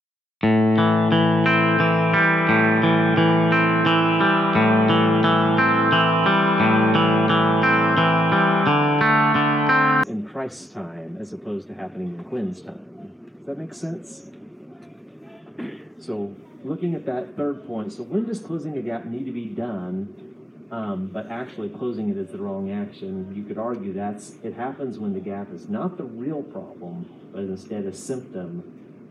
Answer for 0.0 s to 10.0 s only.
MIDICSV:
0, 0, Header, 1, 2, 480
1, 0, Start_track
1, 0, Key_signature, 0, "minor"
1, 0, Tempo, 685714
1, 307, Time_signature, 6, 3, 24, 8
1, 7025, End_track
2, 0, Start_track
2, 0, Title_t, "Clean electric guitar"
2, 0, Program_c, 0, 27
2, 302, Note_on_c, 0, 45, 38
2, 547, Note_on_c, 0, 52, 36
2, 781, Note_off_c, 0, 52, 0
2, 783, Note_on_c, 0, 52, 37
2, 1021, Note_on_c, 0, 60, 36
2, 1257, Note_off_c, 0, 52, 0
2, 1260, Note_on_c, 0, 52, 38
2, 1495, Note_on_c, 0, 55, 36
2, 1516, Note_off_c, 0, 45, 0
2, 1743, Note_on_c, 0, 45, 38
2, 1981, Note_off_c, 0, 52, 0
2, 1984, Note_on_c, 0, 52, 36
2, 2219, Note_off_c, 0, 52, 0
2, 2222, Note_on_c, 0, 52, 38
2, 2462, Note_off_c, 0, 60, 0
2, 2465, Note_on_c, 0, 60, 37
2, 2701, Note_off_c, 0, 52, 0
2, 2704, Note_on_c, 0, 52, 38
2, 2941, Note_off_c, 0, 55, 0
2, 2944, Note_on_c, 0, 55, 37
2, 2965, Note_off_c, 0, 45, 0
2, 3188, Note_on_c, 0, 45, 43
2, 3423, Note_off_c, 0, 52, 0
2, 3426, Note_on_c, 0, 52, 39
2, 3661, Note_off_c, 0, 52, 0
2, 3669, Note_on_c, 0, 52, 40
2, 3906, Note_off_c, 0, 60, 0
2, 3909, Note_on_c, 0, 60, 37
2, 4137, Note_off_c, 0, 52, 0
2, 4145, Note_off_c, 0, 55, 0
2, 4146, Note_on_c, 0, 52, 41
2, 4383, Note_on_c, 0, 55, 38
2, 4388, Note_off_c, 0, 45, 0
2, 4620, Note_on_c, 0, 45, 38
2, 4857, Note_off_c, 0, 52, 0
2, 4865, Note_on_c, 0, 52, 40
2, 5098, Note_off_c, 0, 52, 0
2, 5107, Note_on_c, 0, 52, 37
2, 5340, Note_off_c, 0, 60, 0
2, 5342, Note_on_c, 0, 60, 39
2, 5575, Note_off_c, 0, 52, 0
2, 5583, Note_on_c, 0, 52, 39
2, 5585, Note_off_c, 0, 55, 0
2, 5824, Note_off_c, 0, 45, 0
2, 5824, Note_on_c, 0, 55, 36
2, 6064, Note_off_c, 0, 52, 0
2, 6066, Note_off_c, 0, 55, 0
2, 6067, Note_on_c, 0, 50, 38
2, 6088, Note_off_c, 0, 60, 0
2, 6307, Note_on_c, 0, 57, 39
2, 6538, Note_off_c, 0, 50, 0
2, 6547, Note_on_c, 0, 50, 39
2, 6784, Note_on_c, 0, 60, 41
2, 7017, Note_off_c, 0, 50, 0
2, 7025, Note_off_c, 0, 57, 0
2, 7025, Note_off_c, 0, 60, 0
2, 7025, End_track
0, 0, End_of_file